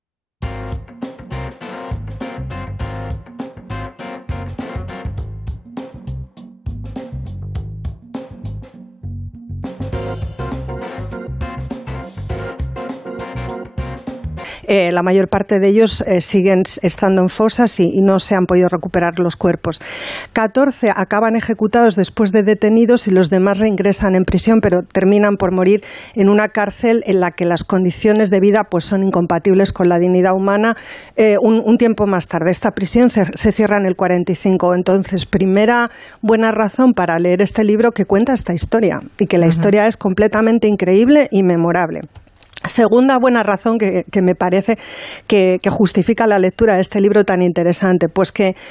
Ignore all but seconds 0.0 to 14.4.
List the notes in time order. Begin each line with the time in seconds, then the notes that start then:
0.42 G#1 F#3 C4 F4 A#4, kick, closed hi-hat, muted conga
0.72 kick, closed hi-hat, muted conga
0.88 muted clean electric guitar stroke, high conga
1.02 muted clean electric guitar stroke, snare, closed hi-hat, muted conga
1.19 muted clean electric guitar stroke, muted fingered electric bass stroke, high conga, low conga
1.31 C2 F#3 C4 F4 A#4, closed hi-hat, muted conga
1.48 muted clean electric guitar stroke, snare
1.61 F3 B3 E4 A4, closed hi-hat, muted conga, high conga, low conga
1.73 F#3 C4 F4 A#4
1.91 G#1, muted clean electric guitar stroke, kick, closed hi-hat, high conga
2.08 muted clean electric guitar stroke, snare
2.20 F#3 C4 F4 A#4, snare, closed hi-hat, high conga
2.37 C2, muted clean electric guitar stroke
2.50 F#1 F#3 C4 F4 C5, closed hi-hat, muted conga, low conga
2.67 G1, muted clean electric guitar stroke
2.79 G#1 F#3 C4 F4 A#4, kick, closed hi-hat, muted conga
3.10 kick, closed hi-hat, muted conga
3.26 muted clean electric guitar stroke, high conga
3.39 muted clean electric guitar stroke, snare, closed hi-hat, muted conga
3.56 muted fingered electric bass stroke, muted clean electric guitar stroke, high conga, low conga
3.70 G#1 F#3 C4 F4 C5, closed hi-hat
3.87 muted clean electric guitar stroke
3.99 F#3 C4 F4 A#4, closed hi-hat, muted conga, high conga, low conga
4.16 muted clean electric guitar stroke
4.29 F#1 F#3 C4 F4 A#4, kick, closed hi-hat, high conga
4.46 muted clean electric guitar stroke, snare
4.58 F#3 C4 F4 A#4, muted fingered electric bass stroke, snare, closed hi-hat, muted conga, high conga
4.75 F#1, muted clean electric guitar stroke, kick
4.88 F#3 C4 F4 A#4, closed hi-hat, muted conga, low conga
5.05 G1, muted clean electric guitar stroke, kick
5.18 G#1, kick, closed hi-hat, muted conga
5.47 kick, closed hi-hat, muted conga
5.65 high conga
5.77 snare, closed hi-hat, muted conga
5.94 muted fingered electric bass stroke, high conga, low conga
6.07 C2, closed hi-hat, muted conga
6.37 closed hi-hat, muted conga, high conga, low conga
6.66 G#1, kick, closed hi-hat, high conga
6.84 snare
6.96 snare, closed hi-hat, muted conga, high conga
7.12 C2
7.25 F#1, closed hi-hat, low conga
7.42 G1
7.55 G#1, kick, closed hi-hat, muted conga
7.85 kick, closed hi-hat
8.02 high conga
8.14 snare, closed hi-hat
8.31 muted fingered electric bass stroke, high conga, low conga
8.44 G#1, closed hi-hat, muted conga
8.62 snare
8.74 high conga, low conga
9.03 F#1, muted conga, high conga
9.33 muted fingered electric bass stroke, muted conga, high conga
9.49 F#1, high conga
9.63 snare, muted conga, low conga
9.80 G1, snare
9.92 G#1 F#3 A#3 C4 F4 A#4, kick, crash, muted conga
10.09 muted clean electric guitar stroke
10.22 muted clean electric guitar stroke, kick, closed hi-hat, muted conga
10.39 C2 F#3 A#3 C4 F4 C5, high conga
10.51 C2, muted clean electric guitar stroke, snare, closed hi-hat, muted conga
10.68 F#3 A#3 C4 F4, muted clean electric guitar stroke, high conga, low conga
10.82 F#3 C4 F4 A#4, open hi-hat
10.98 G#1, muted clean electric guitar stroke
11.11 F#3 A#3 C4 F4, muted clean electric guitar stroke, closed hi-hat, muted conga, high conga, low conga
11.28 C2
11.40 F#3 C4 F4 C5, kick, closed hi-hat, muted conga, high conga
11.57 C2, muted clean electric guitar stroke, snare
11.70 muted clean electric guitar stroke, snare, closed hi-hat, muted conga, high conga
11.87 C2 F#3 C4 F4 A#4, high conga
12.00 C4 F4, muted clean electric guitar stroke, open hi-hat, muted conga, low conga
12.16 G1, muted clean electric guitar stroke
12.29 G#1 F#3 A#3 C4 F4 A#4, kick, closed hi-hat, muted conga
12.59 C2, muted clean electric guitar stroke, kick, closed hi-hat, muted conga
12.76 F#3 A#3 C4 F4 C5, high conga
12.89 muted clean electric guitar stroke, snare, closed hi-hat, muted conga
13.05 F#3 A#3 C4 F4, muted clean electric guitar stroke, high conga, low conga
13.18 F#3 C4 F4 A#4, muted fingered electric bass stroke, closed hi-hat
13.35 B1 F#3 C4 F4 A#4, snare
13.48 F#3 A#3 C4 F4, muted clean electric guitar stroke, closed hi-hat, muted conga, high conga, low conga
13.64 muted fingered electric bass stroke, muted clean electric guitar stroke
13.77 C2 F#3 C4 F4 A#4, kick, closed hi-hat, muted conga, high conga
13.95 muted clean electric guitar stroke, snare
14.07 muted fingered electric bass stroke, muted clean electric guitar stroke, snare, closed hi-hat, muted conga, high conga
14.24 D#2, kick
14.37 F#3 C4 F4 A#4, open hi-hat, muted conga, low conga